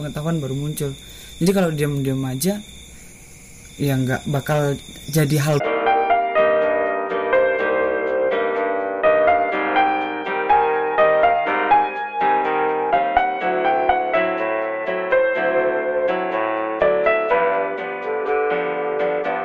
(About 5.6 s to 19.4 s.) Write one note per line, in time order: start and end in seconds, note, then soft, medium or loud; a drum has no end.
5.60 6.06 C2 loud
5.60 6.58 C3 soft
5.60 6.33 G3 medium
5.60 9.25 A#4 medium
5.60 5.89 F5 medium
5.60 shaker medium
5.64 6.33 A#3 soft
5.64 6.33 D#4 medium
5.86 6.10 G5 medium
5.86 shaker soft
6.10 6.36 F5 medium
6.35 6.59 G2 medium
6.35 7.06 G3 medium
6.35 7.06 A#3 medium
6.35 7.06 D#4 medium
6.35 7.36 D#5 medium
6.35 shaker medium
6.61 7.06 G2 medium
6.61 7.56 G2 medium
6.61 shaker medium
6.86 shaker soft
7.10 7.55 G2 medium
7.10 7.54 G3 soft
7.10 7.55 A#3 soft
7.10 7.55 D#4 medium
7.10 shaker medium
7.33 8.26 C5 medium
7.33 shaker medium
7.58 8.27 C2 loud
7.58 8.53 C3 medium
7.58 8.28 G3 medium
7.58 8.28 A#3 soft
7.58 8.28 D#4 medium
7.58 shaker medium
7.83 shaker soft
8.07 shaker medium
8.31 8.53 G2 medium
8.31 9.00 G3 medium
8.31 9.00 A#3 medium
8.31 9.00 D#4 medium
8.31 shaker medium
8.55 9.50 G2 medium
8.55 9.00 G2 loud
8.55 shaker medium
8.80 shaker soft
9.03 9.48 G2 medium
9.03 9.49 G3 medium
9.03 9.49 A#3 medium
9.03 9.49 D#4 medium
9.03 9.29 D#5 medium
9.27 9.78 F5 loud
9.27 shaker medium
9.52 10.21 G#2 loud
9.52 10.47 G#2 medium
9.52 10.21 G3 medium
9.52 10.22 C4 medium
9.52 10.22 D#4 medium
9.52 13.13 A#4 medium
9.52 shaker medium
9.76 10.51 G5 medium
9.76 shaker soft
10.01 shaker medium
10.25 10.48 D#3 medium
10.25 10.95 G3 medium
10.25 10.95 C4 medium
10.25 10.95 D#4 medium
10.25 shaker medium
10.49 10.94 D#3 loud
10.49 11.44 D#3 medium
10.49 10.95 G#5 loud
10.49 shaker medium
10.73 shaker soft
10.98 11.43 D#3 medium
10.98 11.29 G3 medium
10.98 11.29 C4 medium
10.98 11.30 D#4 medium
10.98 11.21 D#5 medium
10.98 shaker medium
11.22 11.73 F5 loud
11.22 shaker medium
11.46 11.89 G#2 loud
11.46 12.41 G#2 soft
11.46 11.95 G3 soft
11.46 11.95 C4 medium
11.46 11.95 D#4 medium
11.46 shaker medium
11.71 12.96 G#5 loud
11.71 shaker soft
11.96 shaker medium
12.19 12.42 D#3 medium
12.19 12.89 G3 medium
12.19 12.89 C4 medium
12.19 12.89 D#4 medium
12.19 shaker medium
12.44 12.89 D#3 loud
12.44 13.39 D#3 medium
12.44 shaker medium
12.68 shaker soft
12.92 13.37 D#2 medium
12.92 13.37 G3 soft
12.92 13.37 C4 soft
12.92 13.38 D#4 medium
12.92 13.17 F5 medium
12.92 shaker soft
13.17 13.67 F#5 loud
13.17 shaker medium
13.40 14.10 D2 loud
13.40 14.35 D3 medium
13.40 14.10 F#3 medium
13.40 14.10 C4 medium
13.40 14.10 E4 medium
13.40 17.25 A4 medium
13.40 shaker medium
13.65 13.90 G5 medium
13.65 shaker soft
13.89 14.14 F#5 medium
14.13 14.36 A2 medium
14.13 14.83 F#3 medium
14.13 14.83 C4 medium
14.13 14.83 E4 medium
14.13 15.14 E5 medium
14.13 shaker medium
14.37 14.83 A2 loud
14.37 15.33 A2 soft
14.37 shaker medium
14.62 shaker soft
14.86 15.32 A2 medium
14.86 15.18 F#3 soft
14.86 15.18 C4 soft
14.86 15.18 E4 medium
14.86 shaker soft
15.10 16.05 C5 medium
15.10 shaker medium
15.35 16.04 D2 loud
15.35 16.30 D3 soft
15.35 15.84 F#3 medium
15.35 15.84 C4 soft
15.35 15.84 E4 medium
15.35 shaker medium
15.60 shaker soft
16.08 16.31 A2 medium
16.08 16.77 F#3 medium
16.08 16.77 C4 medium
16.08 16.77 E4 medium
16.08 shaker medium
16.31 17.27 A2 soft
16.31 16.77 A2 loud
16.31 shaker medium
16.56 shaker soft
16.80 17.26 D3 medium
16.80 17.25 F#3 medium
16.80 17.26 C4 medium
16.80 17.26 E4 medium
16.80 17.06 D5 medium
16.80 shaker medium
17.04 17.28 E5 medium
17.04 shaker medium
17.28 18.24 G2 soft
17.28 17.72 G2 loud
17.28 17.74 F3 soft
17.28 17.74 B3 soft
17.28 17.74 D4 medium
17.28 19.45 G4 medium
17.28 19.45 B4 medium
17.28 shaker medium
17.53 shaker soft
17.77 18.26 F3 soft
17.77 18.26 B3 soft
17.77 18.26 D4 medium
17.77 shaker medium
18.02 18.25 D3 medium
18.02 shaker medium
18.25 19.21 D3 medium
18.25 18.72 D3 loud
18.25 shaker medium
18.50 18.95 F3 medium
18.50 18.95 B3 medium
18.50 18.95 D4 medium
18.50 shaker soft
18.75 19.20 D3 medium
18.99 19.20 F3 medium
18.99 19.20 B3 medium
18.99 19.20 D4 medium
18.99 shaker medium
19.24 19.45 G2 medium
19.24 19.45 F3 medium
19.24 19.45 B3 soft
19.24 19.45 D4 medium
19.24 shaker medium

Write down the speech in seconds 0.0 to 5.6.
pengetahuan baru muncul. Jadi kalau diam-diam aja ya nggak bakal jadi hal